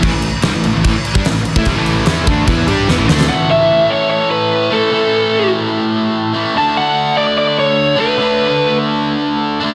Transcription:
<<
  \new Staff \with { instrumentName = "Lead electric guitar" } { \time 4/4 \key d \major \tempo 4 = 147 r1 | r1 | fis''8 e''4 cis''8 cis''8 b'4 a'8~ | a'4. r2 r8 |
a''8 fis''4 d''8 d''8 cis''4 b'8~ | b'4. r2 r8 | }
  \new Staff \with { instrumentName = "Distorted electric guitar" } { \clef bass \time 4/4 \key d \major <a, e>16 <a, e>8 r16 <c g>16 <a, e>16 <a, e>16 <a, e>16 <a, e>16 r8 <g d'>16 <a, e>8 r16 <a e'>16 | <c g>16 <a, e a>8. <e b e'>8 <d a d'>8 <e b e'>8 <g d' g'>8 <e b>16 <a, e>16 <d a d'>8 | <a, e a>2.~ <a, e a>8 <a, e a>8 | <a, e a>2.~ <a, e a>8 <a, e a>8 |
<d a d'>2.~ <d a d'>8 <d a d'>8 | <d a d'>2.~ <d a d'>8 <d a d'>8 | }
  \new Staff \with { instrumentName = "Distorted electric guitar" } { \clef bass \time 4/4 \key d \major <a, e>16 <a, e>8 r16 <c g>16 <a, e>16 <a, e>16 <a, e>16 <a, e>16 r8 <g d'>16 <a, e>8 r16 <a e'>16 | <c g>16 <a, e a>8. <e b e'>8 <d a d'>8 <e b e'>8 <g d' g'>8 <e b>16 <a, e>16 <d a d'>8 | r1 | r1 |
r1 | r1 | }
  \new Staff \with { instrumentName = "Overdriven electric guitar" } { \clef bass \time 4/4 \key d \major <a, e>16 <a, e>8 r16 <c g>16 <a, e>16 <a, e>16 <a, e>16 <a, e>16 r8 <g d'>16 <a, e>8 r16 <a e'>16 | <c g>16 <a, e a>8. <e b e'>8 <d a d'>8 <e b e'>8 <g d' g'>8 <e b>16 <a, e>16 <d a d'>8 | r1 | r1 |
r1 | r1 | }
  \new Staff \with { instrumentName = "Picked electric bass" } { \clef bass \time 4/4 \key d \major a,,16 a,,8 r16 c,16 a,,16 a,,16 a,,16 a,,16 r8 g,16 a,,8 r16 a,16 | c,16 a,,8. e,8 d,8 e,8 g,8 e,16 a,,16 d,8 | r1 | r1 |
r1 | r1 | }
  \new DrumStaff \with { instrumentName = "Drums" } \drummode { \time 4/4 <cymc bd>8 cymc8 <cymc sn>8 cymc8 <cymc bd>8 cymc16 bd16 <cymc sn>16 sn16 cymc16 bd16 | <cymc bd>8 cymc8 <cymc sn>8 <cymc bd>8 <cymc bd>8 cymc8 sn8 sn16 sn16 | r4 r4 r4 r4 | r4 r4 r4 r4 |
r4 r4 r4 r4 | r4 r4 r4 r4 | }
>>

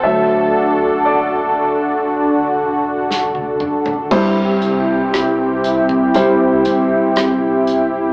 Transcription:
<<
  \new Staff \with { instrumentName = "Analog synth pad" } { \time 4/4 \key c \lydian \tempo 4 = 59 <d d' fis' a'>1 | <c c' e' g'>1 | }
  \new Staff \with { instrumentName = "Grand piano" } { \time 4/4 \key c \lydian e''4 d''4. r4. | <g e' c''>2 <g e' c''>2 | }
  \new Staff \with { instrumentName = "Grand piano" } { \clef bass \time 4/4 \key c \lydian <d fis a>1 | g,4. r2 r8 | }
  \new Staff \with { instrumentName = "Sub bass" } { \clef bass \time 4/4 \key c \lydian d,,8. fis,,8. d,,4 e,,4 g,,8 | c,4. c,4 g,,4 fis,,8 | }
  \new DrumStaff \with { instrumentName = "Drums" } \drummode { \time 4/4 r4 r4 r4 sn16 tommh16 toml16 tomfh16 | <cymc bd>8 hh8 <hh ss>8 hh16 bd16 hh8 <hh bd>8 <hh ss>8 hh8 | }
>>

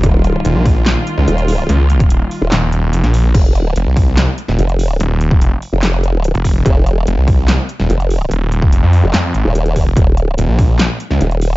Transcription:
<<
  \new Staff \with { instrumentName = "String section" } { \clef bass \time 4/4 \key ees \mixolydian \tempo 4 = 145 <ees g bes f'>1~ | <ees g bes f'>1 | r1 | r1 |
r1 | r1 | r1 | }
  \new Staff \with { instrumentName = "Detuned saw bass" } { \clef bass \time 4/4 \key ees \mixolydian r4 ees,,16 bes,,4 r8 des,16 r4 | des,4 ees,,16 r8. ees,,4 f,,16 bes,,8. | r4 f,,16 c,4 r8 ees,,16 r4 | ees,,4 f,,16 r2 f,,8. |
r4 f,,16 c,4 r8 ees,,16 r4 | ees,,4 f,,16 f,8 r16 f,8 aes,,16 r4 f,,16 | r4 ees,,16 bes,,4 r8 des,16 r4 | }
  \new Staff \with { instrumentName = "Wobble bass" } { \clef bass \time 4/4 \key ees \mixolydian ees,,4 r2 ees,,4 | r4. r16 ees,,16 r2 | f,,4 r2 f,,4 | r4. r16 f,,4. r8. |
f,,4 r2 f,,4 | r4. r16 f,,16 r8. ees,,4 r16 | ees,,4 r2 ees,,4 | }
  \new DrumStaff \with { instrumentName = "Drums" } \drummode { \time 4/4 <hh bd>8 hh8 hh8 <hho bd>8 <hc hh sn>8 hh8 hh16 hh16 hho8 | hh8 hh16 <hh bd>16 hh8 hho8 <hc hh sn>8 hh8 hh16 <hh sn>16 hho8 | <cymc hh bd>8 hh8 hh8 <hho bd>8 <hc hh sn>8 hh16 sn16 hh16 hh16 hho8 | hh8 hh16 bd16 hh8 hho8 <hc hh sn>8 hh8 hh16 hh16 <hho bd>8 |
<hh bd>8 hh8 hh8 <hho bd>8 <hc hh sn>8 hh16 sn16 hh16 hh16 hho8 | hh8 hh16 bd16 hh8 hho8 <hc hh sn>8 hh8 hh16 hh16 <hho bd>8 | <hh bd>8 hh8 hh8 <hho bd>8 <hc hh sn>8 hh16 sn16 hh16 hh16 hho8 | }
>>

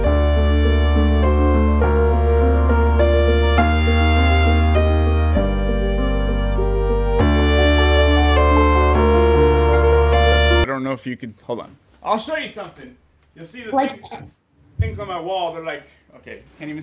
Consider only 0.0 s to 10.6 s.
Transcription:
<<
  \new Staff \with { instrumentName = "Violin" } { \time 3/4 \key d \phrygian \tempo 4 = 102 d''2 c''4 | bes'4. bes'8 d''4 | f''2 ees''4 | d''2 bes'4 |
d''2 c''4 | bes'4. bes'8 d''4 | }
  \new Staff \with { instrumentName = "Marimba" } { \time 3/4 \key d \phrygian d'16 a'16 a'16 d'16 a'16 fis'16 d'16 a'16 r16 d'16 r16 d''16 | bes'16 f''16 f''16 bes'16 f''16 d''16 bes'16 f''16 f''16 bes'16 r16 bes''16 | ees'16 bes'16 bes'16 ees'16 bes'16 g'16 ees'16 bes'16 bes'16 ees'16 r16 ees''16 | g'16 r16 d''16 g'16 d''16 bes'16 g'16 d''16 d''16 g'16 r16 g''16 |
d'16 a'16 a'16 d'16 a'16 fis'16 d'16 a'16 a'16 d'16 r16 d''16 | bes'16 f''16 f''16 bes'16 f''16 d''16 bes'16 f''16 f''16 bes'16 r16 bes''16 | }
  \new Staff \with { instrumentName = "Harmonium" } { \time 3/4 \key d \phrygian << { d''2.~ | d''2. | ees''2. | d''2. |
d''2.~ | d''2. | } \\ { fis'2. | f'2. | g'2.~ | g'2. |
fis'2. | f'2. | } >> }
  \new Staff \with { instrumentName = "Harmonium" } { \time 3/4 \key d \phrygian a2. | bes2.~ | bes2.~ | bes2. |
a2. | bes2. | }
  \new Staff \with { instrumentName = "Upright piano" } { \time 3/4 \key d \phrygian << { d''2 c''4 | bes'4. bes'8 d''4 | f''2 ees''4 | d''2 r4 |
r2. | r2. | } \\ { d,8 a8 bes8 a8 fis'8 a8 | d,8 bes8 c'8 bes8 f'8 bes8 | ees,8 bes8 c'8 bes8 g'8 bes8 | g,8 bes8 c'8 bes8 g'8 bes8 |
\tuplet 3/2 { d,8 d'8 fis'8 a'8 d''8 fis''8 d''8 a'8 fis'8 } | \tuplet 3/2 { d,8 f'8 d8 bes'8 f''8 bes'8 f''8 bes'8 f'8 } | } >> }
  \new Staff \with { instrumentName = "Sub bass" } { \clef bass \time 3/4 \key d \phrygian d,2.~ | d,2. | ees,2. | g,,2. |
d,2.~ | d,2. | }
>>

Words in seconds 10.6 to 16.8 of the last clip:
don't know if you could hold on. I'll show you something. You'll see the Like- things, things on my wall. They're like okay, can't even